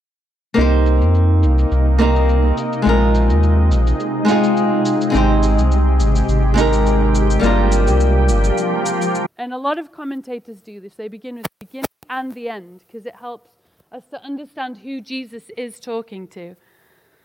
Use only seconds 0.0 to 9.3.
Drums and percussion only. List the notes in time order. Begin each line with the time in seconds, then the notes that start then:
0.58 shaker
0.86 shaker
1.02 shaker
1.15 shaker
1.43 shaker
1.59 shaker
1.72 shaker
2.00 shaker
2.16 shaker
2.29 shaker
2.57 shaker
2.73 shaker
2.86 shaker
3.15 shaker
3.30 shaker
3.43 shaker
3.71 shaker
3.87 shaker
4.00 shaker
4.28 shaker
4.44 shaker
4.57 shaker
4.86 shaker
5.01 shaker
5.15 shaker
5.43 shaker
5.59 shaker
5.72 shaker
6.00 shaker
6.16 shaker
6.29 shaker
6.58 shaker
6.73 shaker
6.86 shaker
7.15 shaker
7.31 shaker
7.43 shaker
7.72 shaker
7.87 shaker
8.00 shaker
8.29 shaker
8.44 shaker
8.58 shaker
8.86 shaker
9.02 shaker
9.15 shaker